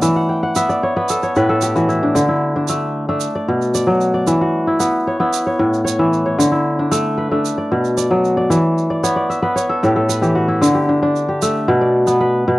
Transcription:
0.00 1.13 E3 medium
0.00 0.82 A3 medium
0.00 0.50 D4 medium
0.00 0.69 D5 medium
0.00 shaker medium
0.16 0.43 F#5 medium
0.29 1.22 G5 medium
0.43 1.39 F#5 medium
0.55 0.96 B3 medium
0.55 1.59 E5 medium
0.55 shaker medium
0.69 1.29 D5 medium
0.69 shaker soft
0.83 1.23 C#5 medium
0.96 2.83 B3 medium
0.96 1.36 B4 medium
1.09 1.49 A4 medium
1.09 shaker medium
1.23 2.09 C#5 medium
1.23 shaker soft
1.35 2.19 A2 medium
1.35 2.60 B4 medium
1.35 shaker soft
1.49 2.81 A4 medium
1.61 3.04 G4 medium
1.61 shaker medium
1.75 2.19 E3 medium
1.75 3.22 F#4 medium
1.75 shaker soft
1.89 2.28 E4 medium
1.89 shaker soft
2.03 2.55 D4 medium
2.15 3.25 D3 medium
2.15 shaker medium
2.29 3.85 E4 medium
2.56 3.08 D4 medium
2.68 3.08 A3 medium
2.68 shaker medium
3.09 5.08 A3 medium
3.09 4.77 D4 medium
3.20 shaker medium
3.35 3.74 D5 medium
3.48 4.31 B2 medium
3.62 shaker soft
3.74 4.14 D5 medium
3.74 shaker medium
3.87 4.31 F#3 medium
4.01 shaker soft
4.14 5.13 D5 medium
4.27 5.37 E3 medium
4.27 shaker medium
4.41 5.87 F#4 medium
4.67 5.20 E4 medium
4.80 5.19 B3 medium
4.80 shaker medium
5.07 5.46 C#5 medium
5.20 7.06 B3 medium
5.20 6.51 E4 medium
5.33 shaker medium
5.47 5.84 C#5 medium
5.59 6.43 A2 medium
5.73 shaker soft
5.85 6.25 C#5 medium
5.85 shaker medium
5.99 6.43 E3 medium
6.13 shaker soft
6.26 6.85 C#5 medium
6.39 7.49 D3 medium
6.39 shaker medium
6.52 8.08 E4 medium
6.79 7.31 D4 medium
6.91 7.31 A3 medium
6.91 shaker medium
7.18 8.40 B4 medium
7.31 9.31 A3 medium
7.31 9.00 D4 medium
7.45 shaker medium
7.58 7.97 D5 medium
7.72 8.55 B2 medium
7.84 shaker soft
7.97 8.37 D5 medium
7.97 shaker medium
8.11 8.55 F#3 medium
8.24 shaker soft
8.37 8.90 D5 medium
8.50 9.61 E3 medium
8.50 shaker medium
8.78 shaker soft
8.90 9.16 D5 medium
9.03 9.42 B3 medium
9.03 9.55 C#5 medium
9.03 shaker medium
9.16 9.62 D5 medium
9.30 10.33 E5 medium
9.30 shaker soft
9.42 11.29 B3 medium
9.42 10.09 B4 medium
9.56 10.68 C#5 medium
9.56 shaker medium
9.69 9.96 A4 medium
9.83 10.67 A2 medium
9.83 10.22 G4 medium
9.83 shaker soft
9.96 11.28 A4 medium
10.09 11.32 B4 medium
10.09 shaker medium
10.22 10.67 E3 medium
10.22 10.74 G4 medium
10.22 shaker soft
10.35 10.81 F#4 medium
10.48 12.05 E4 medium
10.62 11.72 D3 medium
10.62 shaker medium
10.75 11.28 G4 medium
10.89 11.02 D4 medium
11.03 12.59 D4 medium
11.16 shaker soft
11.29 12.59 G4 medium
11.42 12.59 A3 medium
11.42 shaker medium
11.68 12.47 B2 medium
11.81 12.59 D5 medium
12.07 12.59 B3 medium
12.07 shaker soft
12.20 12.59 B4 medium
12.48 12.59 B2 medium

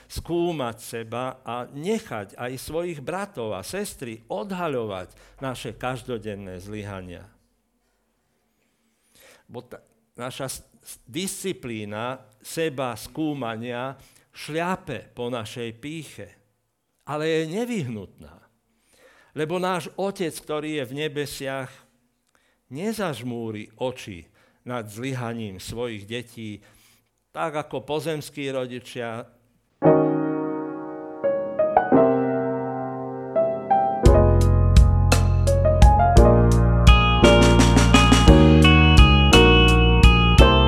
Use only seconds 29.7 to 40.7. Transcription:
29.82 30.86 D#3 soft
29.82 31.90 C#4 soft
29.82 31.91 F#4 soft
29.82 31.92 A#4 soft
29.86 31.23 D#5 medium
31.24 31.58 C#5 soft
31.59 31.76 D#5 soft
31.77 32.10 F#5 soft
31.92 32.96 C3 soft
31.92 34.01 C4 soft
31.92 34.01 G4 soft
31.92 34.02 A#4 soft
31.97 33.34 E5 medium
33.36 33.68 E5 soft
33.70 34.03 G5 soft
34.03 36.13 F1 medium
34.03 36.12 B3 soft
34.03 36.12 F4 soft
34.03 36.13 G#4 medium
34.03 kick medium
34.03 closed hi-hat medium
34.07 34.13 C#5 soft
34.14 35.14 D#5 medium
34.41 closed hi-hat soft
34.76 kick medium
34.76 closed hi-hat soft
35.12 cross-stick medium
35.12 closed hi-hat medium
35.47 35.64 C#5 soft
35.47 closed hi-hat soft
35.65 35.81 D#5 soft
35.82 35.99 G#5 soft
35.82 kick medium
35.82 closed hi-hat soft
35.99 36.33 F5 soft
36.16 37.18 A#1 medium
36.16 37.18 A#2 medium
36.16 37.21 A#3 medium
36.16 37.21 F4 soft
36.16 37.22 G#4 soft
36.16 36.24 D5 soft
36.16 kick medium
36.16 closed hi-hat medium
36.25 37.27 D#5 medium
36.52 closed hi-hat soft
36.87 37.24 G#4 medium
36.87 kick medium
36.87 closed hi-hat soft
37.22 38.24 A#1 medium
37.22 38.24 A#2 medium
37.22 38.25 A#3 medium
37.22 38.28 F4 soft
37.22 38.29 G#4 soft
37.22 37.94 A#4 medium
37.22 38.29 D5 medium
37.22 snare soft
37.41 snare soft
37.59 snare medium
37.76 snare soft
37.94 38.60 G#4 medium
37.94 snare medium
38.12 snare medium
38.26 38.94 D#2 medium
38.26 39.29 D#3 soft
38.26 39.16 A#3 medium
38.26 39.16 D#4 medium
38.26 39.17 F#4 medium
38.26 39.17 C#5 medium
38.26 kick medium
38.26 crash medium
38.62 38.98 F#4 medium
38.62 closed hi-hat soft
38.97 39.31 C#2 medium
38.97 39.33 G#4 medium
38.97 kick medium
38.97 closed hi-hat soft
39.31 40.00 A#1 medium
39.31 40.21 A#3 soft
39.31 40.22 D#4 soft
39.31 40.22 F#4 soft
39.31 40.04 F#4 medium
39.31 40.23 A#4 medium
39.31 cross-stick medium
39.31 closed hi-hat medium
39.68 closed hi-hat soft
40.03 40.36 A#1 medium
40.03 40.39 G#4 medium
40.03 kick medium
40.03 closed hi-hat soft
40.38 40.67 C2 medium
40.38 40.67 C3 soft
40.38 40.67 A#3 medium
40.38 40.67 E4 medium
40.38 40.67 G4 medium
40.38 40.67 A4 medium
40.38 40.67 C5 medium
40.38 kick medium
40.38 closed hi-hat medium

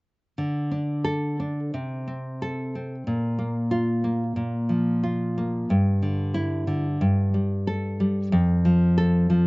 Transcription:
0.38 1.70 D3 soft
0.71 1.38 D4 soft
1.04 1.59 A4 medium
1.40 1.74 D4 soft
1.74 3.03 C3 soft
2.08 2.74 C4 soft
2.42 2.94 A4 medium
2.75 3.07 C4 soft
3.07 4.32 A#2 soft
3.39 4.03 A#3 soft
3.71 4.23 F4 medium
4.04 5.03 A#3 soft
4.36 5.64 A#2 soft
4.69 5.68 F3 soft
5.03 5.68 F4 soft
5.38 5.69 A#3 soft
5.70 6.97 G2 medium
6.02 6.66 D3 soft
6.34 6.87 E4 medium
6.67 7.00 D3 soft
7.01 8.29 G2 soft
7.34 7.99 G3 soft
7.67 8.20 A4 medium
8.00 8.33 G3 soft
8.32 9.47 F2 medium
8.65 9.29 F3 soft
8.98 9.47 A4 medium
9.30 9.47 F3 soft

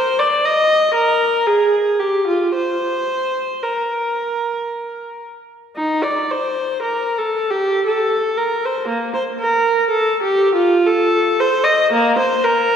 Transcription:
0.00 0.18 C5 loud
0.19 0.44 D5 medium
0.45 0.95 D#5 medium
0.95 1.45 A#4 loud
1.48 2.00 G#4 medium
2.00 2.27 G4 medium
2.28 2.54 F4 medium
2.55 3.60 C5 medium
3.63 5.22 A#4 medium
5.76 6.04 D#4 medium
6.02 6.30 D5 medium
6.31 6.83 C5 medium
6.83 7.17 A#4 medium
7.18 7.52 A4 medium
7.51 7.85 G4 medium
7.87 8.37 A4 medium
8.38 8.63 A#4 medium
8.66 8.89 C5 medium
8.89 9.13 A#3 medium
9.14 9.22 C5 medium
9.40 9.88 A#4 medium
9.91 10.22 A4 medium
10.23 10.55 G4 medium
10.55 10.87 F4 medium
10.87 11.38 A4 loud
11.40 11.65 C5 loud
11.64 11.91 D#5 medium
11.93 12.18 A#3 loud
12.19 12.44 C5 medium
12.44 12.76 A#4 medium

